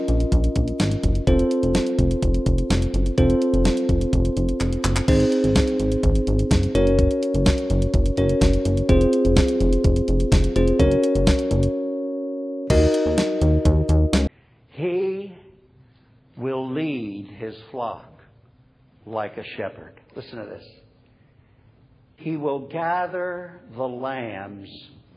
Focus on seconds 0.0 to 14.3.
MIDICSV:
0, 0, Header, 1, 4, 480
1, 0, Start_track
1, 0, Tempo, 476190
1, 1283, Time_signature, 4, 2, 24, 8
1, 14388, End_track
2, 0, Start_track
2, 0, Title_t, "Tine electric piano"
2, 0, Program_c, 0, 4
2, 0, Note_on_c, 0, 61, 70
2, 0, Note_on_c, 0, 65, 64
2, 0, Note_on_c, 0, 70, 66
2, 0, Note_on_c, 0, 75, 78
2, 1244, Note_off_c, 0, 61, 0
2, 1244, Note_off_c, 0, 65, 0
2, 1244, Note_off_c, 0, 70, 0
2, 1244, Note_off_c, 0, 75, 0
2, 1283, Note_on_c, 0, 65, 65
2, 1283, Note_on_c, 0, 69, 68
2, 1283, Note_on_c, 0, 72, 80
2, 1284, Note_on_c, 0, 60, 73
2, 3165, Note_off_c, 0, 60, 0
2, 3165, Note_off_c, 0, 65, 0
2, 3165, Note_off_c, 0, 69, 0
2, 3165, Note_off_c, 0, 72, 0
2, 3204, Note_on_c, 0, 69, 67
2, 3204, Note_on_c, 0, 72, 84
2, 3205, Note_on_c, 0, 60, 74
2, 3205, Note_on_c, 0, 65, 68
2, 5085, Note_off_c, 0, 69, 0
2, 5085, Note_off_c, 0, 72, 0
2, 5086, Note_off_c, 0, 60, 0
2, 5086, Note_off_c, 0, 65, 0
2, 5124, Note_on_c, 0, 60, 73
2, 5124, Note_on_c, 0, 63, 67
2, 5124, Note_on_c, 0, 68, 68
2, 5124, Note_on_c, 0, 72, 80
2, 6770, Note_off_c, 0, 60, 0
2, 6770, Note_off_c, 0, 63, 0
2, 6770, Note_off_c, 0, 68, 0
2, 6770, Note_off_c, 0, 72, 0
2, 6804, Note_on_c, 0, 61, 74
2, 6804, Note_on_c, 0, 66, 67
2, 6804, Note_on_c, 0, 70, 69
2, 6804, Note_on_c, 0, 73, 80
2, 8215, Note_off_c, 0, 61, 0
2, 8215, Note_off_c, 0, 66, 0
2, 8215, Note_off_c, 0, 70, 0
2, 8215, Note_off_c, 0, 73, 0
2, 8244, Note_on_c, 0, 61, 57
2, 8244, Note_on_c, 0, 66, 51
2, 8244, Note_on_c, 0, 70, 51
2, 8244, Note_on_c, 0, 73, 62
2, 8963, Note_off_c, 0, 70, 0
2, 8963, Note_on_c, 0, 60, 78
2, 8963, Note_on_c, 0, 72, 84
2, 8964, Note_off_c, 0, 61, 0
2, 8964, Note_off_c, 0, 66, 0
2, 8964, Note_off_c, 0, 73, 0
2, 8964, Note_on_c, 0, 65, 67
2, 8965, Note_on_c, 0, 68, 68
2, 10610, Note_off_c, 0, 60, 0
2, 10610, Note_off_c, 0, 65, 0
2, 10610, Note_off_c, 0, 68, 0
2, 10610, Note_off_c, 0, 72, 0
2, 10643, Note_on_c, 0, 65, 52
2, 10643, Note_on_c, 0, 68, 53
2, 10643, Note_on_c, 0, 72, 64
2, 10644, Note_on_c, 0, 60, 56
2, 10881, Note_on_c, 0, 70, 69
2, 10882, Note_on_c, 0, 61, 75
2, 10882, Note_on_c, 0, 66, 67
2, 10882, Note_on_c, 0, 73, 82
2, 10883, Note_off_c, 0, 65, 0
2, 10883, Note_off_c, 0, 68, 0
2, 10883, Note_off_c, 0, 72, 0
2, 10884, Note_off_c, 0, 60, 0
2, 12764, Note_off_c, 0, 61, 0
2, 12764, Note_off_c, 0, 66, 0
2, 12764, Note_off_c, 0, 70, 0
2, 12764, Note_off_c, 0, 73, 0
2, 12803, Note_on_c, 0, 70, 71
2, 12804, Note_on_c, 0, 63, 77
2, 12804, Note_on_c, 0, 66, 67
2, 12804, Note_on_c, 0, 75, 85
2, 14388, Note_off_c, 0, 63, 0
2, 14388, Note_off_c, 0, 66, 0
2, 14388, Note_off_c, 0, 70, 0
2, 14388, Note_off_c, 0, 75, 0
2, 14388, End_track
3, 0, Start_track
3, 0, Title_t, "Analog synth bass"
3, 0, Program_c, 1, 38
3, 85, Note_on_c, 1, 34, 105
3, 252, Note_off_c, 1, 34, 0
3, 324, Note_on_c, 1, 34, 105
3, 491, Note_off_c, 1, 34, 0
3, 563, Note_on_c, 1, 34, 90
3, 731, Note_off_c, 1, 34, 0
3, 804, Note_on_c, 1, 32, 96
3, 972, Note_off_c, 1, 32, 0
3, 1043, Note_on_c, 1, 30, 88
3, 1211, Note_off_c, 1, 30, 0
3, 1282, Note_on_c, 1, 29, 113
3, 1450, Note_off_c, 1, 29, 0
3, 1644, Note_on_c, 1, 29, 96
3, 1812, Note_off_c, 1, 29, 0
3, 2002, Note_on_c, 1, 29, 94
3, 2170, Note_off_c, 1, 29, 0
3, 2243, Note_on_c, 1, 29, 104
3, 2411, Note_off_c, 1, 29, 0
3, 2484, Note_on_c, 1, 29, 95
3, 2652, Note_off_c, 1, 29, 0
3, 2722, Note_on_c, 1, 29, 100
3, 2891, Note_off_c, 1, 29, 0
3, 2962, Note_on_c, 1, 30, 93
3, 3130, Note_off_c, 1, 30, 0
3, 3202, Note_on_c, 1, 29, 101
3, 3371, Note_off_c, 1, 29, 0
3, 3563, Note_on_c, 1, 29, 94
3, 3731, Note_off_c, 1, 29, 0
3, 3922, Note_on_c, 1, 29, 103
3, 4091, Note_off_c, 1, 29, 0
3, 4163, Note_on_c, 1, 29, 110
3, 4331, Note_off_c, 1, 29, 0
3, 4401, Note_on_c, 1, 29, 90
3, 4570, Note_off_c, 1, 29, 0
3, 4643, Note_on_c, 1, 29, 92
3, 4811, Note_off_c, 1, 29, 0
3, 4883, Note_on_c, 1, 30, 91
3, 5051, Note_off_c, 1, 30, 0
3, 5122, Note_on_c, 1, 32, 105
3, 5290, Note_off_c, 1, 32, 0
3, 5482, Note_on_c, 1, 32, 89
3, 5650, Note_off_c, 1, 32, 0
3, 5843, Note_on_c, 1, 32, 100
3, 6011, Note_off_c, 1, 32, 0
3, 6083, Note_on_c, 1, 32, 110
3, 6251, Note_off_c, 1, 32, 0
3, 6322, Note_on_c, 1, 32, 102
3, 6491, Note_off_c, 1, 32, 0
3, 6561, Note_on_c, 1, 30, 91
3, 6730, Note_off_c, 1, 30, 0
3, 6803, Note_on_c, 1, 30, 97
3, 7139, Note_off_c, 1, 30, 0
3, 7402, Note_on_c, 1, 30, 92
3, 7571, Note_off_c, 1, 30, 0
3, 7763, Note_on_c, 1, 30, 101
3, 7931, Note_off_c, 1, 30, 0
3, 8003, Note_on_c, 1, 30, 104
3, 8171, Note_off_c, 1, 30, 0
3, 8242, Note_on_c, 1, 30, 104
3, 8410, Note_off_c, 1, 30, 0
3, 8481, Note_on_c, 1, 30, 91
3, 8649, Note_off_c, 1, 30, 0
3, 8724, Note_on_c, 1, 30, 96
3, 8892, Note_off_c, 1, 30, 0
3, 8963, Note_on_c, 1, 29, 104
3, 9131, Note_off_c, 1, 29, 0
3, 9323, Note_on_c, 1, 29, 96
3, 9491, Note_off_c, 1, 29, 0
3, 9682, Note_on_c, 1, 29, 100
3, 9851, Note_off_c, 1, 29, 0
3, 9923, Note_on_c, 1, 29, 104
3, 10091, Note_off_c, 1, 29, 0
3, 10162, Note_on_c, 1, 29, 97
3, 10330, Note_off_c, 1, 29, 0
3, 10401, Note_on_c, 1, 29, 93
3, 10570, Note_off_c, 1, 29, 0
3, 10644, Note_on_c, 1, 29, 95
3, 10812, Note_off_c, 1, 29, 0
3, 10882, Note_on_c, 1, 30, 109
3, 11050, Note_off_c, 1, 30, 0
3, 11243, Note_on_c, 1, 30, 93
3, 11411, Note_off_c, 1, 30, 0
3, 11602, Note_on_c, 1, 30, 103
3, 11771, Note_off_c, 1, 30, 0
3, 12803, Note_on_c, 1, 39, 102
3, 12971, Note_off_c, 1, 39, 0
3, 13162, Note_on_c, 1, 39, 90
3, 13330, Note_off_c, 1, 39, 0
3, 13522, Note_on_c, 1, 39, 93
3, 13691, Note_off_c, 1, 39, 0
3, 13763, Note_on_c, 1, 39, 107
3, 13931, Note_off_c, 1, 39, 0
3, 14001, Note_on_c, 1, 39, 108
3, 14170, Note_off_c, 1, 39, 0
3, 14242, Note_on_c, 1, 37, 100
3, 14388, Note_off_c, 1, 37, 0
3, 14388, End_track
4, 0, Start_track
4, 0, Title_t, "Drums"
4, 83, Note_on_c, 9, 42, 62
4, 184, Note_off_c, 9, 42, 0
4, 205, Note_on_c, 9, 42, 56
4, 306, Note_off_c, 9, 42, 0
4, 323, Note_on_c, 9, 36, 86
4, 323, Note_on_c, 9, 42, 76
4, 424, Note_off_c, 9, 36, 0
4, 424, Note_off_c, 9, 42, 0
4, 442, Note_on_c, 9, 42, 52
4, 543, Note_off_c, 9, 42, 0
4, 560, Note_on_c, 9, 42, 65
4, 563, Note_on_c, 9, 36, 91
4, 661, Note_off_c, 9, 42, 0
4, 664, Note_off_c, 9, 36, 0
4, 682, Note_on_c, 9, 42, 50
4, 783, Note_off_c, 9, 42, 0
4, 804, Note_on_c, 9, 42, 78
4, 805, Note_on_c, 9, 38, 106
4, 905, Note_off_c, 9, 42, 0
4, 906, Note_off_c, 9, 38, 0
4, 922, Note_on_c, 9, 42, 58
4, 1023, Note_off_c, 9, 42, 0
4, 1043, Note_on_c, 9, 36, 84
4, 1043, Note_on_c, 9, 42, 78
4, 1144, Note_off_c, 9, 36, 0
4, 1144, Note_off_c, 9, 42, 0
4, 1162, Note_on_c, 9, 42, 47
4, 1263, Note_off_c, 9, 42, 0
4, 1282, Note_on_c, 9, 36, 106
4, 1282, Note_on_c, 9, 42, 60
4, 1383, Note_off_c, 9, 36, 0
4, 1383, Note_off_c, 9, 42, 0
4, 1404, Note_on_c, 9, 42, 49
4, 1504, Note_off_c, 9, 42, 0
4, 1523, Note_on_c, 9, 42, 73
4, 1624, Note_off_c, 9, 42, 0
4, 1644, Note_on_c, 9, 42, 51
4, 1745, Note_off_c, 9, 42, 0
4, 1763, Note_on_c, 9, 38, 109
4, 1763, Note_on_c, 9, 42, 59
4, 1863, Note_off_c, 9, 38, 0
4, 1864, Note_off_c, 9, 42, 0
4, 1881, Note_on_c, 9, 42, 58
4, 1981, Note_off_c, 9, 42, 0
4, 2002, Note_on_c, 9, 36, 84
4, 2002, Note_on_c, 9, 42, 64
4, 2103, Note_off_c, 9, 36, 0
4, 2103, Note_off_c, 9, 42, 0
4, 2126, Note_on_c, 9, 42, 55
4, 2227, Note_off_c, 9, 42, 0
4, 2243, Note_on_c, 9, 36, 83
4, 2243, Note_on_c, 9, 42, 74
4, 2344, Note_off_c, 9, 36, 0
4, 2344, Note_off_c, 9, 42, 0
4, 2363, Note_on_c, 9, 42, 53
4, 2464, Note_off_c, 9, 42, 0
4, 2482, Note_on_c, 9, 42, 68
4, 2484, Note_on_c, 9, 36, 86
4, 2583, Note_off_c, 9, 42, 0
4, 2585, Note_off_c, 9, 36, 0
4, 2603, Note_on_c, 9, 42, 53
4, 2704, Note_off_c, 9, 42, 0
4, 2726, Note_on_c, 9, 42, 78
4, 2727, Note_on_c, 9, 38, 105
4, 2827, Note_off_c, 9, 42, 0
4, 2828, Note_off_c, 9, 38, 0
4, 2844, Note_on_c, 9, 42, 59
4, 2945, Note_off_c, 9, 42, 0
4, 2965, Note_on_c, 9, 42, 78
4, 3065, Note_off_c, 9, 42, 0
4, 3084, Note_on_c, 9, 42, 48
4, 3185, Note_off_c, 9, 42, 0
4, 3203, Note_on_c, 9, 36, 108
4, 3204, Note_on_c, 9, 42, 61
4, 3304, Note_off_c, 9, 36, 0
4, 3304, Note_off_c, 9, 42, 0
4, 3324, Note_on_c, 9, 42, 47
4, 3425, Note_off_c, 9, 42, 0
4, 3444, Note_on_c, 9, 42, 73
4, 3545, Note_off_c, 9, 42, 0
4, 3566, Note_on_c, 9, 42, 51
4, 3666, Note_off_c, 9, 42, 0
4, 3683, Note_on_c, 9, 38, 111
4, 3683, Note_on_c, 9, 42, 61
4, 3784, Note_off_c, 9, 38, 0
4, 3784, Note_off_c, 9, 42, 0
4, 3801, Note_on_c, 9, 42, 57
4, 3902, Note_off_c, 9, 42, 0
4, 3922, Note_on_c, 9, 36, 82
4, 3922, Note_on_c, 9, 42, 60
4, 4023, Note_off_c, 9, 36, 0
4, 4023, Note_off_c, 9, 42, 0
4, 4045, Note_on_c, 9, 42, 55
4, 4146, Note_off_c, 9, 42, 0
4, 4163, Note_on_c, 9, 36, 85
4, 4163, Note_on_c, 9, 42, 74
4, 4264, Note_off_c, 9, 36, 0
4, 4264, Note_off_c, 9, 42, 0
4, 4284, Note_on_c, 9, 42, 53
4, 4385, Note_off_c, 9, 42, 0
4, 4402, Note_on_c, 9, 42, 65
4, 4503, Note_off_c, 9, 42, 0
4, 4522, Note_on_c, 9, 42, 51
4, 4623, Note_off_c, 9, 42, 0
4, 4643, Note_on_c, 9, 39, 52
4, 4645, Note_on_c, 9, 42, 75
4, 4743, Note_off_c, 9, 39, 0
4, 4745, Note_off_c, 9, 42, 0
4, 4764, Note_on_c, 9, 42, 58
4, 4864, Note_off_c, 9, 42, 0
4, 4884, Note_on_c, 9, 39, 83
4, 4885, Note_on_c, 9, 42, 81
4, 4985, Note_off_c, 9, 39, 0
4, 4985, Note_off_c, 9, 42, 0
4, 5003, Note_on_c, 9, 39, 82
4, 5003, Note_on_c, 9, 42, 48
4, 5104, Note_off_c, 9, 39, 0
4, 5104, Note_off_c, 9, 42, 0
4, 5122, Note_on_c, 9, 36, 113
4, 5122, Note_on_c, 9, 42, 61
4, 5122, Note_on_c, 9, 49, 91
4, 5223, Note_off_c, 9, 36, 0
4, 5223, Note_off_c, 9, 42, 0
4, 5223, Note_off_c, 9, 49, 0
4, 5243, Note_on_c, 9, 42, 49
4, 5344, Note_off_c, 9, 42, 0
4, 5364, Note_on_c, 9, 42, 76
4, 5465, Note_off_c, 9, 42, 0
4, 5484, Note_on_c, 9, 42, 52
4, 5585, Note_off_c, 9, 42, 0
4, 5601, Note_on_c, 9, 36, 102
4, 5602, Note_on_c, 9, 38, 109
4, 5602, Note_on_c, 9, 42, 60
4, 5702, Note_off_c, 9, 36, 0
4, 5703, Note_off_c, 9, 38, 0
4, 5703, Note_off_c, 9, 42, 0
4, 5721, Note_on_c, 9, 42, 58
4, 5822, Note_off_c, 9, 42, 0
4, 5842, Note_on_c, 9, 42, 62
4, 5943, Note_off_c, 9, 42, 0
4, 5964, Note_on_c, 9, 42, 56
4, 6065, Note_off_c, 9, 42, 0
4, 6082, Note_on_c, 9, 36, 106
4, 6082, Note_on_c, 9, 42, 77
4, 6183, Note_off_c, 9, 36, 0
4, 6183, Note_off_c, 9, 42, 0
4, 6203, Note_on_c, 9, 42, 52
4, 6304, Note_off_c, 9, 42, 0
4, 6322, Note_on_c, 9, 42, 68
4, 6423, Note_off_c, 9, 42, 0
4, 6443, Note_on_c, 9, 42, 53
4, 6544, Note_off_c, 9, 42, 0
4, 6561, Note_on_c, 9, 36, 105
4, 6564, Note_on_c, 9, 42, 75
4, 6566, Note_on_c, 9, 38, 110
4, 6662, Note_off_c, 9, 36, 0
4, 6665, Note_off_c, 9, 42, 0
4, 6666, Note_off_c, 9, 38, 0
4, 6685, Note_on_c, 9, 42, 60
4, 6786, Note_off_c, 9, 42, 0
4, 6804, Note_on_c, 9, 42, 78
4, 6905, Note_off_c, 9, 42, 0
4, 6925, Note_on_c, 9, 42, 49
4, 7026, Note_off_c, 9, 42, 0
4, 7043, Note_on_c, 9, 36, 108
4, 7043, Note_on_c, 9, 42, 59
4, 7143, Note_off_c, 9, 36, 0
4, 7144, Note_off_c, 9, 42, 0
4, 7164, Note_on_c, 9, 42, 47
4, 7265, Note_off_c, 9, 42, 0
4, 7285, Note_on_c, 9, 42, 76
4, 7385, Note_off_c, 9, 42, 0
4, 7404, Note_on_c, 9, 42, 53
4, 7505, Note_off_c, 9, 42, 0
4, 7521, Note_on_c, 9, 36, 102
4, 7522, Note_on_c, 9, 38, 111
4, 7522, Note_on_c, 9, 42, 61
4, 7622, Note_off_c, 9, 36, 0
4, 7623, Note_off_c, 9, 38, 0
4, 7623, Note_off_c, 9, 42, 0
4, 7640, Note_on_c, 9, 42, 57
4, 7741, Note_off_c, 9, 42, 0
4, 7762, Note_on_c, 9, 42, 62
4, 7862, Note_off_c, 9, 42, 0
4, 7883, Note_on_c, 9, 42, 57
4, 7983, Note_off_c, 9, 42, 0
4, 8000, Note_on_c, 9, 42, 76
4, 8002, Note_on_c, 9, 36, 108
4, 8101, Note_off_c, 9, 42, 0
4, 8103, Note_off_c, 9, 36, 0
4, 8121, Note_on_c, 9, 42, 53
4, 8222, Note_off_c, 9, 42, 0
4, 8239, Note_on_c, 9, 42, 70
4, 8340, Note_off_c, 9, 42, 0
4, 8361, Note_on_c, 9, 42, 54
4, 8461, Note_off_c, 9, 42, 0
4, 8481, Note_on_c, 9, 36, 103
4, 8484, Note_on_c, 9, 42, 77
4, 8485, Note_on_c, 9, 38, 105
4, 8582, Note_off_c, 9, 36, 0
4, 8585, Note_off_c, 9, 42, 0
4, 8586, Note_off_c, 9, 38, 0
4, 8603, Note_on_c, 9, 42, 58
4, 8704, Note_off_c, 9, 42, 0
4, 8723, Note_on_c, 9, 42, 82
4, 8823, Note_off_c, 9, 42, 0
4, 8843, Note_on_c, 9, 42, 48
4, 8944, Note_off_c, 9, 42, 0
4, 8962, Note_on_c, 9, 36, 109
4, 8962, Note_on_c, 9, 42, 62
4, 9063, Note_off_c, 9, 36, 0
4, 9063, Note_off_c, 9, 42, 0
4, 9082, Note_on_c, 9, 42, 49
4, 9183, Note_off_c, 9, 42, 0
4, 9203, Note_on_c, 9, 42, 76
4, 9304, Note_off_c, 9, 42, 0
4, 9324, Note_on_c, 9, 42, 50
4, 9424, Note_off_c, 9, 42, 0
4, 9441, Note_on_c, 9, 36, 104
4, 9441, Note_on_c, 9, 38, 113
4, 9441, Note_on_c, 9, 42, 59
4, 9542, Note_off_c, 9, 36, 0
4, 9542, Note_off_c, 9, 38, 0
4, 9542, Note_off_c, 9, 42, 0
4, 9560, Note_on_c, 9, 42, 57
4, 9661, Note_off_c, 9, 42, 0
4, 9682, Note_on_c, 9, 42, 62
4, 9782, Note_off_c, 9, 42, 0
4, 9804, Note_on_c, 9, 42, 56
4, 9905, Note_off_c, 9, 42, 0
4, 9922, Note_on_c, 9, 42, 77
4, 9923, Note_on_c, 9, 36, 106
4, 10023, Note_off_c, 9, 42, 0
4, 10024, Note_off_c, 9, 36, 0
4, 10042, Note_on_c, 9, 42, 52
4, 10143, Note_off_c, 9, 42, 0
4, 10160, Note_on_c, 9, 42, 68
4, 10261, Note_off_c, 9, 42, 0
4, 10281, Note_on_c, 9, 42, 52
4, 10382, Note_off_c, 9, 42, 0
4, 10401, Note_on_c, 9, 36, 106
4, 10405, Note_on_c, 9, 42, 78
4, 10406, Note_on_c, 9, 38, 109
4, 10502, Note_off_c, 9, 36, 0
4, 10505, Note_off_c, 9, 42, 0
4, 10506, Note_off_c, 9, 38, 0
4, 10523, Note_on_c, 9, 42, 61
4, 10624, Note_off_c, 9, 42, 0
4, 10643, Note_on_c, 9, 42, 82
4, 10744, Note_off_c, 9, 42, 0
4, 10761, Note_on_c, 9, 42, 50
4, 10862, Note_off_c, 9, 42, 0
4, 10882, Note_on_c, 9, 36, 112
4, 10883, Note_on_c, 9, 42, 63
4, 10983, Note_off_c, 9, 36, 0
4, 10984, Note_off_c, 9, 42, 0
4, 11003, Note_on_c, 9, 42, 49
4, 11103, Note_off_c, 9, 42, 0
4, 11123, Note_on_c, 9, 42, 76
4, 11224, Note_off_c, 9, 42, 0
4, 11244, Note_on_c, 9, 42, 53
4, 11345, Note_off_c, 9, 42, 0
4, 11361, Note_on_c, 9, 36, 104
4, 11362, Note_on_c, 9, 38, 113
4, 11362, Note_on_c, 9, 42, 61
4, 11461, Note_off_c, 9, 36, 0
4, 11463, Note_off_c, 9, 38, 0
4, 11463, Note_off_c, 9, 42, 0
4, 11479, Note_on_c, 9, 42, 58
4, 11580, Note_off_c, 9, 42, 0
4, 11601, Note_on_c, 9, 42, 63
4, 11702, Note_off_c, 9, 42, 0
4, 11722, Note_on_c, 9, 42, 59
4, 11823, Note_off_c, 9, 42, 0
4, 12802, Note_on_c, 9, 36, 113
4, 12803, Note_on_c, 9, 42, 62
4, 12803, Note_on_c, 9, 49, 96
4, 12903, Note_off_c, 9, 36, 0
4, 12904, Note_off_c, 9, 42, 0
4, 12904, Note_off_c, 9, 49, 0
4, 13044, Note_on_c, 9, 42, 79
4, 13145, Note_off_c, 9, 42, 0
4, 13284, Note_on_c, 9, 38, 115
4, 13284, Note_on_c, 9, 42, 62
4, 13385, Note_off_c, 9, 38, 0
4, 13385, Note_off_c, 9, 42, 0
4, 13523, Note_on_c, 9, 42, 61
4, 13623, Note_off_c, 9, 42, 0
4, 13763, Note_on_c, 9, 36, 87
4, 13763, Note_on_c, 9, 42, 79
4, 13864, Note_off_c, 9, 36, 0
4, 13864, Note_off_c, 9, 42, 0
4, 14002, Note_on_c, 9, 42, 71
4, 14103, Note_off_c, 9, 42, 0
4, 14246, Note_on_c, 9, 42, 79
4, 14247, Note_on_c, 9, 38, 111
4, 14346, Note_off_c, 9, 42, 0
4, 14347, Note_off_c, 9, 38, 0
4, 14388, End_track
0, 0, End_of_file